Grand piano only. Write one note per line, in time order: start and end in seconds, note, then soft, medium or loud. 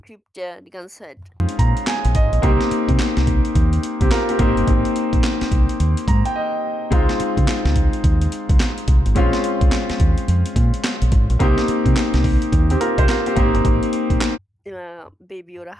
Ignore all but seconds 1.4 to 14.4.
1.40 2.39 G#3 medium
1.40 2.39 C4 medium
1.40 2.39 C#4 medium
1.40 2.40 F4 medium
1.59 1.85 A#5 medium
1.87 2.13 G#5 medium
2.15 2.41 D#5 medium
2.42 4.35 A#3 medium
2.42 3.53 C4 medium
2.42 3.53 D#4 medium
2.42 3.54 G4 medium
4.02 4.11 C4 medium
4.02 4.11 G4 medium
4.12 4.29 F4 medium
4.12 4.28 A#4 medium
4.29 4.38 C4 medium
4.29 4.40 G4 medium
4.39 6.59 A#3 medium
4.39 6.60 C4 medium
4.39 6.60 D#4 medium
4.39 6.61 G4 medium
6.08 6.24 A#5 medium
6.26 6.35 G5 medium
6.36 6.88 D#5 medium
6.91 9.11 G#3 medium
6.91 9.12 C4 medium
6.91 9.12 D#4 medium
6.91 9.13 F4 medium
9.15 11.36 G#3 medium
9.15 11.36 C4 medium
9.15 11.37 C#4 medium
9.15 11.37 F4 medium
11.39 13.32 A#3 medium
11.39 12.50 C4 medium
11.39 12.51 D#4 medium
11.39 12.51 G4 medium
12.71 12.81 C4 medium
12.71 12.80 G4 medium
12.81 12.98 F4 medium
12.81 12.97 A#4 medium
12.99 13.09 G4 medium
12.99 13.08 C5 medium
13.09 13.26 F4 medium
13.09 13.25 A#4 medium
13.27 13.35 C4 medium
13.27 13.37 G4 medium
13.36 14.38 A#3 medium
13.36 14.38 C4 medium
13.36 14.38 D#4 medium
13.36 14.38 G4 medium